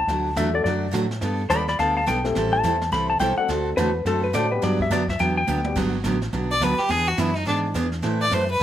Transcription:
Already playing: A5
0.07 D2 D3 F#3 A3 D4 F#4, brush sweep, snare
0.36 E2 D3 F#3 A3 D4 F#4 E5, snare, hi-hat pedal
0.53 F#3 A3 D4 F#4 A4 D5
0.64 F#2 D3 F#3 A3 D4 F#4 D5, brush sweep, snare
0.91 A2 D3 F#3 A3 D4 F#4, snare, hi-hat pedal
1.11 snare
1.21 G2 G3 B3 D4 A4, brush sweep, snare
1.50 D#2 G3 B3 D4 A4 D5 B5, snare, hi-hat pedal
1.68 D5 B5, snare
1.79 D2 G3 B3 D4 A4 F5 A5, brush sweep, snare
1.97 F5 A5
2.06 B1 G3 B3 D4 A4 G5, snare, hi-hat pedal
2.24 A3 C4 E4 G4 A4, snare
2.35 A1 E3 G3 C4 E4 A4, brush sweep, snare
2.53 A5
2.63 E2 E3 G3 C4 E4 A4, snare, hi-hat pedal
2.81 snare
2.92 C2 E3 G3 C4 E4 A4 B5, brush sweep, snare
3.10 A5
3.19 B1 E3 G3 C4 E4 A4 G5, snare, hi-hat pedal
3.38 A3 C4 D4 F#4 A4 F#5, muted fretless electric bass stroke
3.48 D2 D3 A3 C4 F#4 A4, brush sweep, snare
3.77 E2 D3 A3 C4 F#4 A4 B4, snare, hi-hat pedal
4.05 F#2 D3 A3 C4 F#4 A4, brush sweep, snare
4.24 B4
4.33 A2 D3 A3 C4 F#4 A4 D5, snare, hi-hat pedal
4.51 G3 B3 D4 F#4 G4 B4
4.62 G2 D3 F#3 B3 D4 G4 D5, brush sweep, snare
4.80 E5, kick
4.90 F#2 D3 F#3 B3 D4 G4 D5, snare, hi-hat pedal
5.08 E5, kick, snare
5.19 E2 D3 F#3 B3 D4 G4 G5, brush sweep, snare
5.37 G5
5.47 D2 D3 F#3 B3 D4 G4, hi-hat pedal, high tom
5.64 G3 B3 D4 F#4 G4, high tom
5.75 G1 D3 F#3 B3 D4 G4, brush sweep, kick, snare, crash
6.04 A1 D3 F#3 B3 D4 G4, snare, hi-hat pedal
6.22 snare
6.33 B1 D3 F#3 B3 D4 G4, brush sweep, snare
6.51 D5
6.60 D2 D3 F#3 B3 D4 G4 B4, snare, hi-hat pedal
6.79 G4, muted fretless electric bass stroke, snare
6.88 E2 E3 B3 D4 G#4, brush sweep, snare
7.08 F#4
7.17 F#2 E3 B3 D4 E4 G#4, snare, hi-hat pedal
7.35 D#4, snare
7.45 G#2 E3 B3 D4 G#4, brush sweep, snare
7.74 E2 E3 B3 D4 G#4, snare, hi-hat pedal
7.92 snare
8.02 A2 E3 A3 C4 E4 B4, brush sweep, snare
8.22 D5
8.31 F#2 E3 A3 C4 E4 B4 C5, snare, hi-hat pedal
8.51 B4

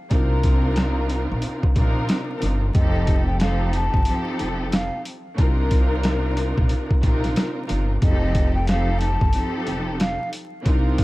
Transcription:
0.09 C2 C3 C4 D4 D#4 F4 A#4, kick, closed hi-hat
0.43 kick, closed hi-hat
0.76 snare, closed hi-hat
1.09 closed hi-hat
1.32 A#1
1.42 closed hi-hat
1.63 kick
1.75 A#1 C3 C4 D4 D#4 F4 A#4, kick, closed hi-hat
2.09 snare, closed hi-hat
2.39 C3 C4 D4 D#4 F4 A#4, closed hi-hat
2.43 G1
2.73 F1 F3 C4 D#4 G4 A4 D#5, kick, closed hi-hat
3.07 kick, closed hi-hat
3.26 G5
3.40 F3 C4 D#4 G4 A4 F5, snare, closed hi-hat
3.73 A5, closed hi-hat
3.94 G1, kick
4.05 F3 C4 D#4 G4 A4, closed hi-hat
4.39 F1, closed hi-hat
4.72 F5, snare, closed hi-hat
5.05 closed hi-hat
5.36 C2 C3 C4 D4 D#4 F4 A#4, kick, closed hi-hat
5.71 kick, closed hi-hat
6.03 snare, closed hi-hat
6.37 closed hi-hat
6.58 A#1, kick
6.69 closed hi-hat
6.91 kick
7.02 A#1 C3 C4 D4 D#4 F4 A#4, kick, closed hi-hat
7.24 snare, closed hi-hat
7.36 snare, closed hi-hat
7.66 C3 C4 D4 D#4 F4 A#4, closed hi-hat
7.70 G1
8.01 F1 F3 C4 D#4 G4 A4 D#5, kick, closed hi-hat
8.35 kick, closed hi-hat
8.55 G5
8.67 F3 C4 D#4 G4 A4 F5, snare, closed hi-hat
9.01 A5, closed hi-hat
9.21 G1, kick
9.33 F3 C4 D#4 G4 A4, closed hi-hat
9.67 F1, closed hi-hat
10.00 F5, snare, closed hi-hat
10.33 closed hi-hat
10.64 C2 C3 C4 D4 D#4 F4 A#4, kick, closed hi-hat
10.98 kick, closed hi-hat

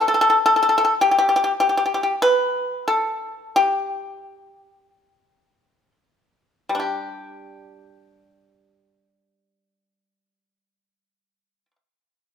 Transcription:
0.00 A4
0.08 A4
0.14 A4
0.21 A4
0.30 A4
0.46 A4
0.56 A4
0.63 A4
0.69 A4
0.78 A4
0.85 A4
1.01 G4
1.11 G4
1.18 G4
1.29 G4
1.36 G4
1.44 G4
1.60 G4
1.69 G4
1.77 G4
1.86 G4
1.94 G4
2.03 G4
2.22 B4
2.88 A4
3.56 G4
6.69 G3
6.75 D4
6.80 G4

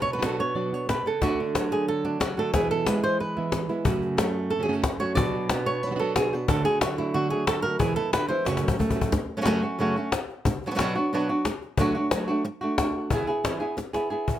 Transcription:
Already playing: B2
0.02 C#5
0.06 cajon slap
0.13 F#3 B3 D4 F#4 B4
0.18 F#3 B3 D4 F#4
0.22 B2 F#3 B3 D4 F#4 A4, cajon slap
0.40 B3 D4 F#4 C#5
0.55 B2 F#3 B3 D4 F#4 D5
0.73 B3 D4 F#4 C#5
0.89 B2 B4, muted nylon-string guitar stroke, cajon slap
1.06 C#3 A4, cajon slap
1.22 D3 A3 D4 F#4, cajon bass, cajon slap
1.40 D4
1.55 D3 F#3 A3 D4 F#4, cajon slap
1.72 G#4
1.88 A4, muted nylon-string guitar stroke
2.05 A3 D4 F#4
2.20 C#3 F#4, cajon slap
2.37 D3 A3 D4 F#4 A4
2.54 E2 B2 E3 G#3 B3 E4 G#4, cajon bass, cajon slap
2.71 A4
2.86 E3 G#3 B3 E4 B4, cajon slap
3.04 C5
3.20 B4, muted nylon-string guitar stroke
3.37 E3 G#3 B3 E4
3.52 cajon slap
3.69 E3 G#3 B3 E4, cajon slap
3.85 F#2 C#3 F#3 A3 C#4 F#4, cajon bass
4.02 cajon slap
4.17 F#3 A3 C#4 F#4, cajon slap
4.50 A4, muted nylon-string guitar stroke
4.59 C#3 F#3 A3 C#4 F#4 G#4
4.64 C#3 F#3 A3 C#4 F#4
4.68 F#2 C#3 F#3 A3 C#4 F#4
4.73 A4
4.84 F#3 A3 C#4 F#4 B4, cajon bass, cajon slap
5.00 F#3 A3 C#4 F#4 C#5
5.15 B2 F#3 B3 D4 F#4 D5, cajon bass
5.49 B3 D4 F#4, cajon slap
5.66 C#5
5.83 F#3 B3 B4, muted nylon-string guitar stroke
5.87 F#3 B3 D4 F#4
5.91 F#3 D4 F#4
5.96 B3 D4 F#4 A4
6.00 B2 F#3 B3 D4 F#4
6.16 F#3 B3 D4 F#4 G#4, cajon slap
6.33 B3 D4 F#4 B4
6.48 D3 A3 D4 F#4 A4, cajon bass
6.65 A3 D4 F#4 G#4
6.81 F#3 F#4, muted nylon-string guitar stroke, cajon slap
6.98 A3 D4 E4 F#4
7.14 D3 A3 D4 F#4
7.30 A3 D4 F#4 G#4
7.47 A4, muted nylon-string guitar stroke, cajon slap
7.62 A3 D4 F#4 A#4
7.79 E2 B2 E3 G#3 B3 E4 G#4, cajon bass
7.96 E3 G#3 B3 E4 A4
8.13 D3 B4, muted nylon-string guitar stroke, cajon slap
8.28 E3 G#3 B3 E4 C5
8.45 F#2 C#3 F#3 A3 C#4 F#4 C#5, cajon slap
8.57 cajon slap
8.63 F#3 A3 C#4 F#4
8.68 cajon bass
8.79 A3, muted nylon-string guitar stroke, cajon bass
8.90 cajon bass
8.95 F#3 A3 C#4 F#4
9.01 cajon bass
9.12 muted nylon-string guitar stroke, cajon bass, cajon slap
9.37 C#3 F#3 A3 C#4 F#4
9.41 C#3 F#3 A3 C#4 F#4
9.45 F#2 C#3 F#3 A3 C#4 F#4, cajon slap
9.62 F#3 A3 C#4 F#4
9.79 F#2 C#3 F#3 A3 C#4 F#4
9.96 F#3 A3 C#4 F#4
10.12 muted nylon-string guitar stroke, cajon slap
10.29 cajon slap
10.45 muted nylon-string guitar stroke, cajon bass
10.62 F#3, cajon slap
10.67 B3 D4 F#4
10.71 F#3 B3 D4 F#4
10.75 F#3 B3 D4 F#4, cajon slap
10.80 B2 F#3 B3 D4 F#4
10.96 B3 D4 F#4
11.13 B2 F#3 B3 D4 F#4
11.29 B3 D4 F#4
11.45 muted nylon-string guitar stroke, cajon slap
11.62 cajon slap
11.77 D3 F#3 A3 D4 F#4, cajon bass
11.95 A3 D4 F#4
12.11 F#3 A3 D4 F#4, cajon slap
12.28 A3 D4 F#4
12.45 muted nylon-string guitar stroke
12.61 A3 D4 F#4
12.78 A3 D4 F#4, cajon bass, cajon slap
13.10 E3 B3 E4 G#4, cajon bass
13.27 B3 E4 G#4, cajon slap
13.44 E3 B3 E4 G#4, cajon slap
13.60 B3 E4 G#4
13.77 muted nylon-string guitar stroke, cajon slap
13.93 B3 E4 G#4, cajon slap
14.10 B3 E4 G#4
14.28 cajon bass

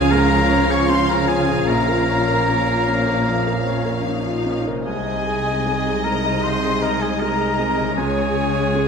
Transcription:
Already playing: C#2 C#3 F3 C#4 F4 G#4 C#5 F5 G#5
0.11 G#2 A#4 A#5
0.31 G#4
0.49 C#5
0.69 G#4 C#5 C#6
0.89 C#4 C5 C6
1.09 F4 A#4 A#5
1.28 C#4 G#4 G#5
1.48 A#2 G#4
1.54 C#4
1.59 F4
1.63 A#4
1.68 A#1 A#2 A#4 A#5
1.88 A#4
2.09 C#5
2.28 A#4
2.48 A#3 C#4
2.67 F4
2.87 C#4
3.06 A#4
3.27 F2
3.47 A#4
3.67 C#4 C#5
3.85 A#4
4.06 C#4 D#4
4.26 F4
4.46 C#4
4.67 C3 A#4
4.73 G#3
4.77 G#4
4.82 C2 G#4 D#5
4.86 C2 C3 G#3 D#4 G#4 G#5
5.06 D#5
5.26 G#4
5.46 D#5
5.67 G#3
5.86 G#4
6.04 G#3 A#4 A#5
6.25 D#5
6.43 C2 C5 C6
6.64 G#4
6.82 A#4 D#5 A#5
7.01 G#4 G#5
7.19 G#3 A#4 A#5
7.40 G#4
7.59 G#3
7.78 C#3 D#5
7.83 G#3
7.88 G#4
7.93 C#2 C#5
7.97 C#2 C#3 C#4 G#4 C#5 G#5
8.18 C#5
8.37 G#4
8.56 C#5
8.75 G#3

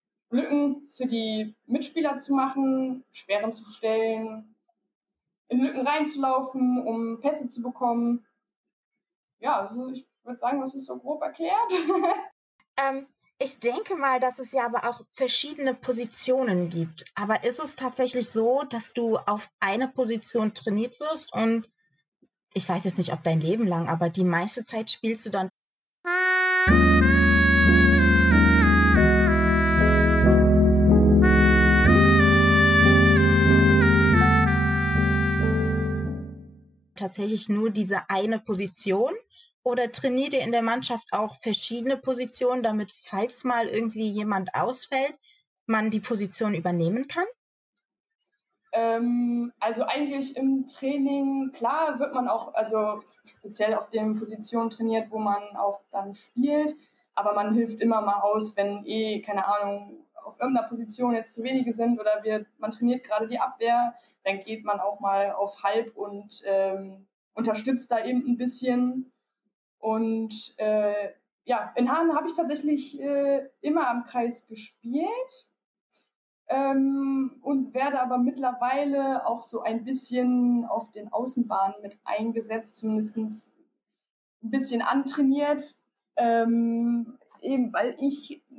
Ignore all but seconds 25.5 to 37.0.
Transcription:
26.06 F#4
26.67 D#2 F#3 G#3 A#3 C#4 D#5
26.72 F4
27.02 C#5
27.64 D#2 F#3 G#3 A#3
27.68 C#4 F4
27.99 C5
28.29 D#2 F#3 G#3 A#3 C#4 A#4
28.33 D#4
28.63 G#4
28.93 C#2 D#3 G#3 B3 F#4 D#5
28.98 E3 F#4
29.28 E4
29.77 C#2 E3 G#3 B3 D#5
29.81 G#4
30.22 C#2 E3 G#3 B3
30.26 F#4 D#5
30.87 C#2 E3 G#3 B3
30.91 D#4 G#4
31.23 F#4
31.84 F2 D#3 G#3 A#3 D#5
31.88 C4 F4
31.95 G4
32.20 D5
32.81 F2 D#3 G#3 A#3 C4
32.86 G4
33.17 C5
33.45 F2 D#3 G#3 A#3
33.49 C4 G4
33.82 A#4
34.10 E2 D3 G3 A3 B3
34.14 F4 A4
34.21 F#5
34.47 G4
34.93 E2 D3 G3 A3 B3
34.98 G4
35.38 E2 D3 G3 A3 B3
35.43 A4
36.02 E2 D3 F#3 A3 B3
36.07 G3 C#4

